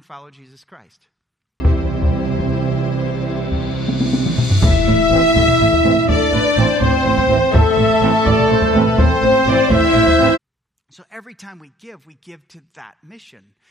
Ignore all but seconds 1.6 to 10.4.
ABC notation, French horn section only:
X:1
M:12/8
L:1/8
Q:3/8=83
K:C
V:1 name="French horn section"
[CG]8- [CG]3 z | [K:Am] E6 D3 C3 | A,6 C3 E3 |]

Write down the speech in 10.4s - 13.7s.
So every time we give, we give to that mission.